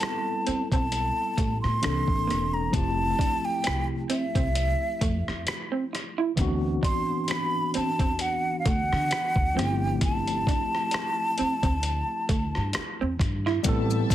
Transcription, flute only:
Already playing: A5
0.72 A5
1.61 C6
2.54 A#5
2.74 A5
3.45 G5
4.10 E5
6.85 C6
7.24 C6
7.30 B5
7.76 A5
8.21 F#5
8.59 F5
8.68 F#5
9.58 G5
10.04 A5

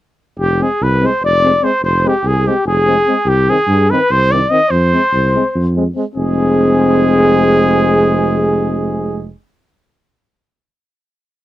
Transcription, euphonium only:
0.60 C4
1.01 C4
1.43 C4
1.62 C4
2.04 C4
2.46 C4
2.87 C4
3.07 C4
3.48 C4
3.92 C4
4.32 C4
4.50 C4
4.93 C4
5.35 C4
5.76 C4
5.95 C4
6.16 C4

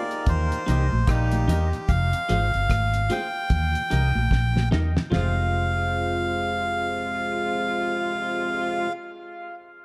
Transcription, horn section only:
Already playing: A#3 D#4 G4 A#4
0.67 G3 A#3 D#4 G4
1.07 D#3 G3 A#3 D#4
5.11 C3 F3 G#3 F4

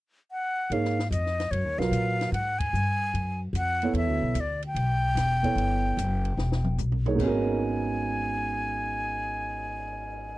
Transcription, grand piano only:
0.71 A#3 D#4 G#4 C#5
1.78 F#3 F4 A#4 B4
3.83 B3 E4 A4 C#5
5.43 B3 E4 A4 C#5
7.06 A#3 D#4 G#4 C#5
7.15 G#2 G#3
7.20 B3 C#4
7.24 F#4 A#4

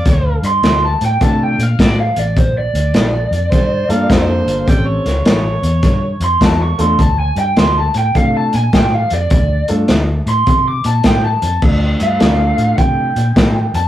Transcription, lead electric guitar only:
0.46 C6
0.84 A5
1.05 G5
1.23 A5
1.43 G5
1.63 F5
1.80 D5
2.00 F5
2.19 D5
2.38 C5
2.58 D5
6.24 C6
6.44 A5
6.63 C#6
6.81 C6
7.00 A5
7.19 G#5
7.39 G5
7.58 C6
7.78 A5
7.98 G5
8.17 F5
8.37 A5
8.55 G#5
8.74 G5
8.94 F5
9.14 D5
10.29 C6
10.68 D6
10.86 A5
11.06 G5
11.24 A5
12.03 F5
12.78 G5
13.75 A5

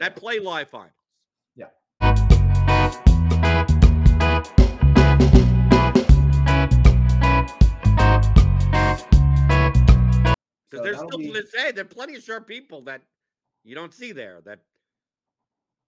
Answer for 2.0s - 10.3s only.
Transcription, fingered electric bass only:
Already playing: G#1
2.31 F#1
3.07 E2
3.69 D#2
3.83 D#2
4.82 C#2
4.97 C#2
5.34 B1
6.10 C#2
6.71 B1
6.86 B1
7.85 G#1
8.00 G#1
8.37 F#1
9.13 C#2
9.75 B1
9.89 B1

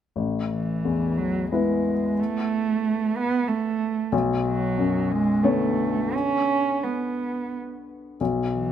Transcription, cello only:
0.51 E3
1.18 F#3
1.51 G#3
2.19 A3
3.17 B3
3.48 A3
4.46 F#3
5.11 G#3
5.44 A3
6.14 C#4
6.83 B3
8.53 E3

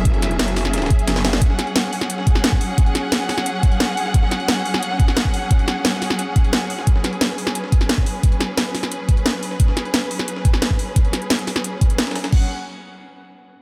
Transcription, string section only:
Already playing: F#3 C#4 G#4 E5
1.42 F#5
6.87 B4
12.33 F#3 C#4 G#4 F#5

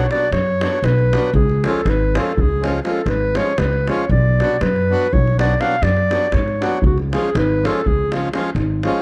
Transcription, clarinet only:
Already playing: C#5
0.11 D5
0.32 C#5
0.85 B4
1.35 G#4
1.66 A4
1.89 B4
2.20 A4
2.40 G#4
2.88 A4
3.09 B4
3.37 C#5
3.59 B4
3.89 C#5
4.11 D5
4.62 B4
5.13 C#5
5.40 D5
5.61 F5
5.83 D5
6.34 C#5
6.86 F#4
7.14 G#4
7.38 B4
7.66 A4
7.87 G#4

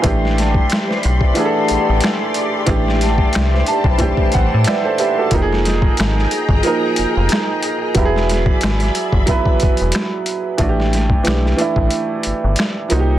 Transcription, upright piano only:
0.02 E3 A3 D4
0.07 G4
1.34 E3 A3 D4
1.39 G#4
1.45 A4
2.66 E3 A3 D4
2.71 G4
3.68 A5
3.98 E3 A3 D4 G5
4.03 G4
4.34 F#5
4.67 B4 D5 E5
4.85 A4 C5
5.00 G4 B4 E5
5.18 F#4 A4
5.31 F3 A#3 D#4
5.36 G4
5.42 G#4
6.62 F3 A#3 D#4
6.67 A#4
7.94 F#3 B3 E4
7.99 G4
8.05 G#4
9.26 F#3 B3 E4
9.31 B4
10.58 E3 A3 D4
10.62 F#4
10.69 G4
11.23 E3 A3 D4
11.29 G4
11.57 E3 A3 D4
11.61 E4
12.88 F3 A#3 D#4
12.93 F#4
13.00 G4

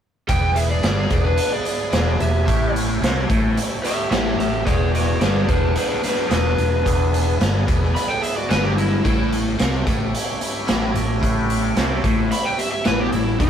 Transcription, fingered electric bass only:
0.29 E1
0.84 G1
1.11 E1
1.93 E1
2.20 E1
2.48 A1
3.02 C2
3.30 A1
4.11 A1
4.37 A1
4.67 E1
5.21 G1
5.49 E1
6.31 E1
6.59 E1
6.86 E1
7.41 G1
7.69 E1
8.51 G1
9.05 A1
9.61 C2
9.88 A1
10.69 A1
10.96 A1
11.23 A1
11.77 C2
12.04 A1
12.87 A1
13.13 A1
13.40 E1

